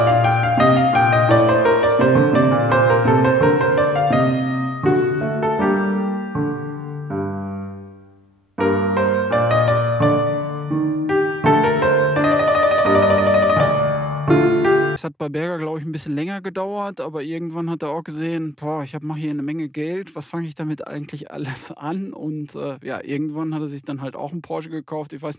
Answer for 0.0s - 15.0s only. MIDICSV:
0, 0, Header, 1, 2, 480
1, 0, Start_track
1, 0, Key_signature, -2, "minor"
1, 0, Tempo, 702576
1, 1839, Time_signature, 4, 2, 24, 8
1, 2800, Tempo, 745342
1, 5680, Tempo, 711744
1, 9992, End_track
2, 0, Start_track
2, 0, Title_t, "Grand piano"
2, 0, Program_c, 0, 0
2, 0, Note_on_c, 0, 46, 61
2, 48, Note_on_c, 0, 77, 79
2, 163, Note_off_c, 0, 77, 0
2, 166, Note_on_c, 0, 79, 72
2, 261, Note_off_c, 0, 46, 0
2, 281, Note_off_c, 0, 79, 0
2, 295, Note_on_c, 0, 77, 85
2, 391, Note_on_c, 0, 48, 57
2, 405, Note_off_c, 0, 77, 0
2, 409, Note_on_c, 0, 75, 93
2, 521, Note_on_c, 0, 77, 67
2, 522, Note_off_c, 0, 75, 0
2, 565, Note_off_c, 0, 48, 0
2, 635, Note_on_c, 0, 46, 56
2, 638, Note_off_c, 0, 77, 0
2, 650, Note_on_c, 0, 79, 85
2, 762, Note_off_c, 0, 79, 0
2, 769, Note_on_c, 0, 75, 77
2, 808, Note_off_c, 0, 46, 0
2, 880, Note_on_c, 0, 45, 59
2, 882, Note_off_c, 0, 75, 0
2, 893, Note_on_c, 0, 74, 88
2, 1005, Note_off_c, 0, 74, 0
2, 1016, Note_on_c, 0, 72, 75
2, 1127, Note_off_c, 0, 72, 0
2, 1128, Note_on_c, 0, 70, 81
2, 1225, Note_off_c, 0, 45, 0
2, 1243, Note_off_c, 0, 70, 0
2, 1250, Note_on_c, 0, 74, 74
2, 1360, Note_on_c, 0, 48, 57
2, 1364, Note_off_c, 0, 74, 0
2, 1373, Note_on_c, 0, 72, 74
2, 1471, Note_on_c, 0, 50, 56
2, 1473, Note_off_c, 0, 48, 0
2, 1588, Note_off_c, 0, 50, 0
2, 1592, Note_on_c, 0, 48, 55
2, 1605, Note_off_c, 0, 72, 0
2, 1606, Note_on_c, 0, 74, 79
2, 1709, Note_off_c, 0, 48, 0
2, 1716, Note_on_c, 0, 46, 53
2, 1832, Note_off_c, 0, 46, 0
2, 1842, Note_on_c, 0, 46, 57
2, 1843, Note_off_c, 0, 74, 0
2, 1855, Note_on_c, 0, 72, 92
2, 1968, Note_off_c, 0, 72, 0
2, 1980, Note_on_c, 0, 70, 61
2, 2015, Note_off_c, 0, 46, 0
2, 2084, Note_on_c, 0, 48, 52
2, 2090, Note_off_c, 0, 70, 0
2, 2100, Note_on_c, 0, 69, 70
2, 2210, Note_off_c, 0, 69, 0
2, 2217, Note_on_c, 0, 72, 72
2, 2255, Note_off_c, 0, 48, 0
2, 2327, Note_on_c, 0, 50, 51
2, 2328, Note_off_c, 0, 72, 0
2, 2342, Note_on_c, 0, 70, 75
2, 2449, Note_off_c, 0, 70, 0
2, 2464, Note_on_c, 0, 72, 69
2, 2571, Note_off_c, 0, 72, 0
2, 2579, Note_on_c, 0, 74, 70
2, 2670, Note_off_c, 0, 50, 0
2, 2689, Note_off_c, 0, 74, 0
2, 2702, Note_on_c, 0, 77, 74
2, 2803, Note_on_c, 0, 48, 52
2, 2812, Note_off_c, 0, 77, 0
2, 2818, Note_on_c, 0, 75, 72
2, 3142, Note_off_c, 0, 48, 0
2, 3274, Note_on_c, 0, 50, 46
2, 3281, Note_off_c, 0, 75, 0
2, 3289, Note_on_c, 0, 66, 63
2, 3447, Note_off_c, 0, 50, 0
2, 3516, Note_on_c, 0, 57, 44
2, 3590, Note_off_c, 0, 66, 0
2, 3654, Note_on_c, 0, 69, 62
2, 3692, Note_off_c, 0, 57, 0
2, 3761, Note_on_c, 0, 55, 41
2, 3762, Note_on_c, 0, 58, 32
2, 3764, Note_on_c, 0, 62, 33
2, 3768, Note_off_c, 0, 69, 0
2, 3776, Note_on_c, 0, 67, 59
2, 4103, Note_off_c, 0, 55, 0
2, 4153, Note_off_c, 0, 58, 0
2, 4153, Note_off_c, 0, 62, 0
2, 4250, Note_on_c, 0, 50, 40
2, 4585, Note_off_c, 0, 50, 0
2, 4734, Note_on_c, 0, 43, 41
2, 5064, Note_off_c, 0, 43, 0
2, 5210, Note_off_c, 0, 67, 0
2, 5687, Note_on_c, 0, 43, 54
2, 5689, Note_on_c, 0, 58, 39
2, 5702, Note_on_c, 0, 70, 75
2, 5937, Note_off_c, 0, 70, 0
2, 5947, Note_on_c, 0, 72, 72
2, 6075, Note_off_c, 0, 43, 0
2, 6145, Note_off_c, 0, 72, 0
2, 6174, Note_on_c, 0, 46, 49
2, 6188, Note_on_c, 0, 74, 80
2, 6300, Note_off_c, 0, 74, 0
2, 6312, Note_on_c, 0, 75, 77
2, 6422, Note_off_c, 0, 75, 0
2, 6426, Note_on_c, 0, 74, 77
2, 6559, Note_off_c, 0, 46, 0
2, 6625, Note_off_c, 0, 74, 0
2, 6646, Note_on_c, 0, 50, 52
2, 6659, Note_on_c, 0, 74, 79
2, 7033, Note_off_c, 0, 50, 0
2, 7119, Note_on_c, 0, 51, 52
2, 7269, Note_off_c, 0, 74, 0
2, 7380, Note_on_c, 0, 67, 72
2, 7508, Note_off_c, 0, 51, 0
2, 7581, Note_off_c, 0, 67, 0
2, 7589, Note_off_c, 0, 58, 0
2, 7614, Note_on_c, 0, 50, 55
2, 7615, Note_on_c, 0, 57, 37
2, 7627, Note_on_c, 0, 69, 88
2, 7740, Note_off_c, 0, 69, 0
2, 7748, Note_on_c, 0, 70, 72
2, 7861, Note_off_c, 0, 70, 0
2, 7872, Note_on_c, 0, 72, 76
2, 7997, Note_off_c, 0, 50, 0
2, 8101, Note_on_c, 0, 74, 70
2, 8102, Note_off_c, 0, 72, 0
2, 8102, Note_on_c, 0, 62, 54
2, 8151, Note_off_c, 0, 74, 0
2, 8154, Note_on_c, 0, 75, 72
2, 8204, Note_off_c, 0, 75, 0
2, 8205, Note_on_c, 0, 74, 69
2, 8257, Note_off_c, 0, 74, 0
2, 8258, Note_on_c, 0, 75, 74
2, 8310, Note_off_c, 0, 75, 0
2, 8314, Note_on_c, 0, 74, 73
2, 8363, Note_on_c, 0, 75, 75
2, 8365, Note_off_c, 0, 74, 0
2, 8417, Note_off_c, 0, 75, 0
2, 8418, Note_on_c, 0, 74, 75
2, 8471, Note_off_c, 0, 74, 0
2, 8472, Note_on_c, 0, 75, 73
2, 8482, Note_off_c, 0, 62, 0
2, 8520, Note_on_c, 0, 74, 71
2, 8526, Note_off_c, 0, 75, 0
2, 8547, Note_off_c, 0, 57, 0
2, 8564, Note_on_c, 0, 43, 58
2, 8565, Note_on_c, 0, 58, 42
2, 8572, Note_on_c, 0, 75, 74
2, 8577, Note_off_c, 0, 74, 0
2, 8630, Note_off_c, 0, 75, 0
2, 8633, Note_on_c, 0, 74, 75
2, 8683, Note_on_c, 0, 75, 72
2, 8687, Note_off_c, 0, 74, 0
2, 8736, Note_on_c, 0, 74, 76
2, 8739, Note_off_c, 0, 75, 0
2, 8789, Note_on_c, 0, 75, 67
2, 8792, Note_off_c, 0, 74, 0
2, 8845, Note_off_c, 0, 75, 0
2, 8847, Note_on_c, 0, 74, 70
2, 8897, Note_on_c, 0, 75, 71
2, 8901, Note_off_c, 0, 74, 0
2, 8949, Note_off_c, 0, 43, 0
2, 8953, Note_off_c, 0, 75, 0
2, 8953, Note_on_c, 0, 74, 70
2, 9001, Note_on_c, 0, 75, 73
2, 9008, Note_off_c, 0, 74, 0
2, 9049, Note_on_c, 0, 38, 54
2, 9059, Note_off_c, 0, 75, 0
2, 9071, Note_on_c, 0, 74, 82
2, 9431, Note_off_c, 0, 38, 0
2, 9496, Note_off_c, 0, 58, 0
2, 9527, Note_on_c, 0, 57, 38
2, 9528, Note_on_c, 0, 50, 55
2, 9531, Note_off_c, 0, 74, 0
2, 9545, Note_on_c, 0, 65, 83
2, 9773, Note_off_c, 0, 65, 0
2, 9776, Note_on_c, 0, 67, 80
2, 9908, Note_off_c, 0, 50, 0
2, 9974, Note_off_c, 0, 67, 0
2, 9992, Note_off_c, 0, 57, 0
2, 9992, End_track
0, 0, End_of_file